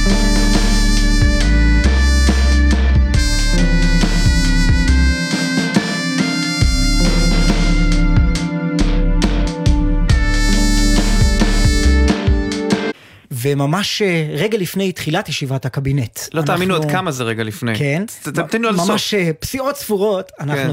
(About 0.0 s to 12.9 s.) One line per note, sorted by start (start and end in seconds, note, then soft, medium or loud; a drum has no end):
0.00 1.42 D1 loud
0.00 12.92 D4 medium
0.00 1.43 D5 loud
0.06 3.10 G3 medium
0.06 closed hi-hat medium
0.10 3.12 A3 medium
0.10 3.14 D4 loud
0.10 snare medium
0.36 snare soft
0.53 snare loud
0.53 open hi-hat medium
0.97 closed hi-hat medium
1.22 kick medium
1.40 1.79 A1 medium
1.40 1.87 B4 medium
1.40 closed hi-hat medium
1.84 3.10 C2 medium
1.84 2.90 D5 loud
1.84 snare medium
1.84 closed hi-hat medium
2.27 snare loud
2.27 closed hi-hat medium
2.52 closed hi-hat soft
2.71 snare loud
2.71 closed hi-hat medium
2.95 kick medium
3.14 4.85 D1 medium
3.14 6.58 C4 medium
3.14 12.92 D4 medium
3.14 3.55 C5 loud
3.14 kick loud
3.14 closed hi-hat medium
3.39 closed hi-hat soft
3.53 6.99 F3 medium
3.53 7.01 C4 medium
3.58 7.03 E3 medium
3.58 4.90 B4 loud
3.58 closed hi-hat medium
3.82 closed hi-hat soft
4.01 snare loud
4.01 closed hi-hat medium
4.26 kick loud
4.45 closed hi-hat medium
4.69 kick loud
4.88 5.10 C2 loud
4.88 5.75 C5 loud
4.88 closed hi-hat medium
5.31 snare soft
5.31 closed hi-hat medium
5.57 snare soft
5.74 6.21 D5 loud
5.74 snare loud
5.74 closed hi-hat loud
6.18 8.80 F5 loud
6.18 snare soft
6.18 closed hi-hat medium
6.43 closed hi-hat soft
6.61 8.32 D1 loud
6.61 10.06 B4 medium
6.61 kick loud
6.61 closed hi-hat medium
7.00 10.05 F3 medium
7.04 10.09 E3 loud
7.04 10.07 C4 medium
7.04 snare medium
7.04 closed hi-hat medium
7.31 snare soft
7.48 snare loud
7.48 open hi-hat medium
7.92 closed hi-hat medium
8.17 kick medium
8.35 closed hi-hat loud
8.79 9.18 D1 medium
8.79 snare medium
8.79 closed hi-hat medium
9.22 9.44 F1 medium
9.22 snare loud
9.22 closed hi-hat medium
9.47 closed hi-hat soft
9.66 10.05 D1 loud
9.66 kick loud
9.66 closed hi-hat medium
10.09 11.80 D1 loud
10.09 12.92 G4 medium
10.09 12.92 A4 medium
10.09 11.36 A4 loud
10.09 kick loud
10.09 closed hi-hat medium
10.34 closed hi-hat soft
10.49 12.92 G3 medium
10.49 closed hi-hat medium
10.53 12.92 A3 medium
10.57 12.92 D4 medium
10.77 closed hi-hat soft
10.96 snare loud
10.96 closed hi-hat medium
11.21 kick loud
11.40 12.23 A4 loud
11.40 snare loud
11.40 closed hi-hat medium
11.65 kick medium
11.83 12.06 C2 loud
11.83 closed hi-hat medium
12.08 snare medium
12.08 closed hi-hat medium
12.27 kick medium
12.52 closed hi-hat medium
12.70 12.92 C5 loud
12.70 snare loud
12.70 closed hi-hat medium